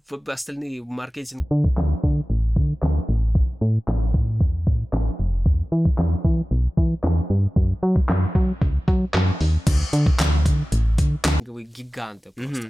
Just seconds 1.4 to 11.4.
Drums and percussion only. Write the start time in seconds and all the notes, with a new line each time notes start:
1.51 closed hi-hat
1.64 kick
1.77 snare, clap, closed hi-hat
2.04 kick, closed hi-hat
2.30 closed hi-hat
2.56 kick, closed hi-hat
2.82 snare, clap, closed hi-hat
3.09 closed hi-hat
3.35 kick, closed hi-hat
3.62 closed hi-hat
3.88 snare, clap, closed hi-hat
4.14 kick, closed hi-hat
4.41 kick, closed hi-hat
4.67 kick, closed hi-hat
4.93 snare, clap, closed hi-hat
5.20 closed hi-hat
5.46 kick, closed hi-hat
5.72 closed hi-hat
5.85 kick
5.98 snare, clap, closed hi-hat
6.25 kick, closed hi-hat
6.51 closed hi-hat
6.77 kick, closed hi-hat
7.04 snare, clap, closed hi-hat
7.30 closed hi-hat
7.56 kick, closed hi-hat
7.83 closed hi-hat
7.96 kick
8.09 snare, clap, closed hi-hat
8.35 kick, closed hi-hat
8.62 kick, closed hi-hat
8.88 kick, closed hi-hat
9.14 snare, clap, closed hi-hat
9.41 open hi-hat
9.67 kick, closed hi-hat, crash
9.93 closed hi-hat
10.06 kick
10.19 snare, clap, closed hi-hat
10.46 kick, closed hi-hat
10.72 closed hi-hat
10.98 kick, closed hi-hat
11.25 snare, clap, closed hi-hat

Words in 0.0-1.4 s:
остальные маркетинговые